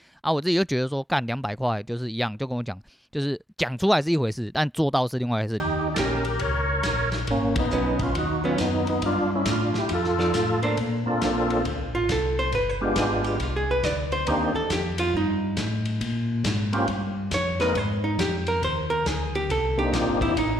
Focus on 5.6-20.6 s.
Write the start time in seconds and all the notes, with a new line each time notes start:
Already playing: D#2 D#4 G4
5.94 A#1 D#3 A#3 A4 A#4, kick, snare, hi-hat pedal, ride
5.99 C#4 G4
6.25 ride
6.39 C#2 A#4 C#5, kick, ride
6.83 A#1, kick, snare, hi-hat pedal, ride
7.12 snare, ride
7.27 G#1 A#3 C#4, kick, ride
7.56 D#4, kick, ride
7.60 B3
7.71 B1 F#3 B3 C#4, hi-hat pedal
7.99 C#4 F4, kick, ride
8.15 D#2 D#4 F#4, kick, ride
8.44 F#3 B3 C#4 F4
8.57 F#2 B3 D4 D#4, kick, snare, hi-hat pedal, ride
8.87 B3 D#4, ride
9.02 G2, kick, ride
9.06 D4 F4
9.36 C#4 E4
9.46 A2, kick, snare, hi-hat pedal, ride
9.51 D4 F4
9.74 A2 E4, snare
9.78 G4
9.89 F2, kick, ride
9.93 F4 A4
10.04 snare
10.18 F3 D#4 A4 D5, snare
10.34 A2, kick, snare, hi-hat pedal, ride
10.63 A#3 D4 A4 C5, ride
10.77 A#2, kick, ride
11.06 A#2 A#3 C4 D4 F4 A4
11.21 A#1, kick, snare, hi-hat pedal, ride
11.50 ride
11.65 D2, kick, ride
11.79 A#1
11.94 A1 F4
12.09 C2 A4, kick, snare, hi-hat pedal, ride
12.39 C5
12.52 G1 B4, kick, ride
12.69 C5
12.81 G#3 B3 D4 F4 G4 B4
12.96 G#1 G#4, kick, snare, hi-hat pedal, ride
13.24 G4, ride
13.40 C2 F4, kick, ride
13.56 G#4
13.71 B4
13.83 D2 D5, kick, snare, hi-hat pedal, ride
14.12 C5, ride
14.27 D#2 A#3 C4 D4 D#4 G4 A#4, kick, ride
14.56 D#2 A4
14.70 F2 G4, kick, snare, hi-hat pedal, ride
14.98 F4, ride
15.14 G2 D#4, kick
15.57 A2, kick, snare, hi-hat pedal, ride
15.85 ride
16.01 A#2, kick, ride
16.44 G#2, kick, snare, hi-hat pedal, ride
16.72 A#3 C4 C#4 F4 G4, ride
16.88 G2, kick, ride
17.31 F2 C#5, kick, snare, hi-hat pedal, ride
17.59 G#3 A#3 C4 D#4 A#4 B4, snare, ride
17.75 G#2 C5, kick, ride
18.04 D#4
18.19 F2 G4, kick, snare, hi-hat pedal, ride
18.47 A#4, ride
18.62 D#2 C5, kick, ride
18.90 A#4
19.05 D2 G#4, kick, snare, hi-hat pedal, ride
19.35 G4, ride
19.49 C2 A4, kick, ride
19.77 A#3 C4 D4 D#4 G4
19.93 A#1 F4, kick, snare, hi-hat pedal, ride
20.08 G1
20.21 D#2 E4, kick, ride
20.36 A1 D#4, kick, ride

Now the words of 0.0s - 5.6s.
啊。我自己就觉得说干两百块就是一样，就跟我讲，就是讲出来是一回事，但做到是另外一回事。